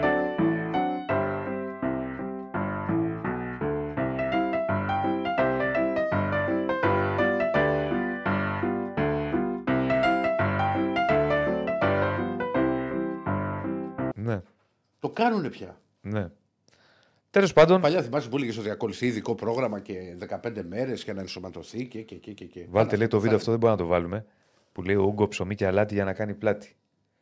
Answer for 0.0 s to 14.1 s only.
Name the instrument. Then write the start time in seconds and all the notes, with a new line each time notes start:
upright piano
0.03 F#3 C4 D4 F#4 A4 D5
0.38 A1 A2
0.74 F#3 C4 D4 F#5
1.09 G1 G2 G4 C5 E5
1.46 G3 C4
1.82 C2 C3
2.19 G3 C4
2.54 G1 G2
2.89 A1 A2
3.24 B1 B2
3.61 D2 D3
3.97 C2 C3
4.19 E5
4.32 G3 C4 E4 F5
4.53 E5
4.69 G1 G2
4.89 G5
5.04 G3 C4 E4
5.25 F5
5.38 C2 C3 G4 C5 E5
5.60 D5
5.75 G3 C4 E4 E5
5.96 D#5
6.12 G1 G2
6.32 D5
6.47 G3 C4 E4
6.69 C5
6.83 G1 G2 F4 G4 B4
7.18 G3 B3 F4 D5
7.40 E5
7.54 D2 D3 G4 B4 D5
7.91 G3 B3 F4
8.26 G1 G2
8.62 G3 B3 F4
8.97 D2 D3
9.32 G3 B3 F4
9.67 C2 C3
9.90 E5
10.03 G3 C4 E4 F5
10.24 E5
10.39 G1 G2
10.59 G5
10.74 G3 C4 E4
10.96 F5
11.09 D2 D3 E5
11.30 D5
11.46 F#3 A3 C4
11.67 E5
11.81 G1 G2 G4 B4 D5
12.02 C5
12.17 F3 G3 B3
12.40 B4
12.54 C2 C3 E4 G4 C5
12.91 E3 G3 C4
13.26 G1 G2
13.63 E3 G3 C4
13.98 C2 C3